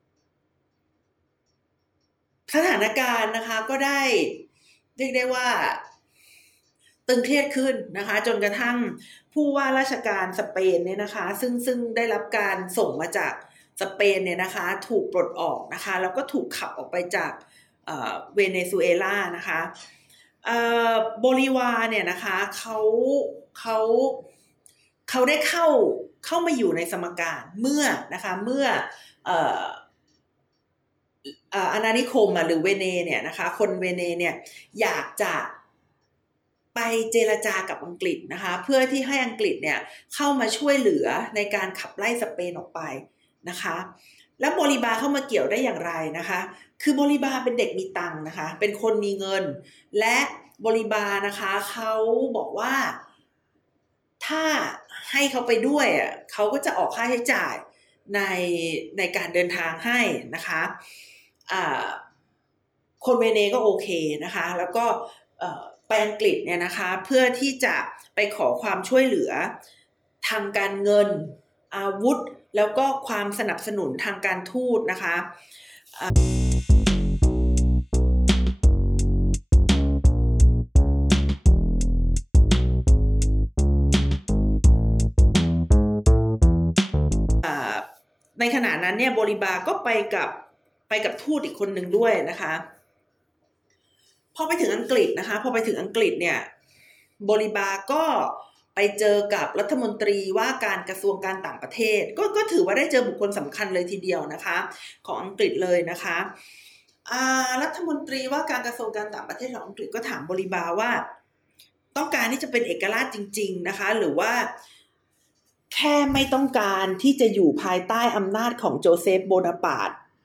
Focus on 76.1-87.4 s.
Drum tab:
CC |x---------------|----------------|----------------|----------------|
HH |x-xxx-x-x-x-x-x-|x-xxx-x-x-x-x-x-|x-xxx-x-x-x-x-x-|x-xxx-x-x-x-x-xx|
SD |----o-------oo--|----o-------oo--|----o-------oo--|----o-------o---|
BD |o--o--o-------o-|---o--o-o-o---o-|---o--o---------|o--o--o-o-o-----|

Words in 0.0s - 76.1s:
สถานการณ์นะคะก็ได้เรียกได้ว่าตึงเครียดขึ้นนะคะ จนกระทั่งผู้ว่าราชการสเปนเนี่ยนะคะ ซึ่งซึ่งได้รับการส่งมาจากสเปนเนี่ยนะคะ ถูกปลดออกนะคะ แล้วก็ถูกขับออกไปจากเวเนซุเอลานะคะโบลิวาเนี่ยนะคะเขาเขาเขาได้เข้าเข้ามาอยู่ในสมการเมื่อนะคะเมื่ออาณานิคมหรือเวเนเนี่ยนะคะคนเวเนเนี่ยอยากจะไปเจรจากับอังกฤษนะคะเพื่อที่ให้อังกฤษเนี่ยเข้ามาช่วยเหลือในการขับไล่สเปนออกไปนะคะแล้วโบลิบาเข้ามาเกี่ยวได้อย่างไรนะคะคือโบลิบาเป็นเด็กมีตังนะคะ เป็นคนมีเงินและโบลิบานะคะเขาบอกว่าถ้าให้เขาไปด้วยอะเขาก็จะออกค่าใช้จ่ายในในการเดินทางให้นะคะอ่าคนเวเนก็โอเคนะคะ แล้วก็ไปอังกฤษเนี่ยนะคะ เพื่อที่จะไปขอความช่วยเหลือทางการเงินอาวุธแล้วก็ความสนับสนุนทางการทูตนะคะ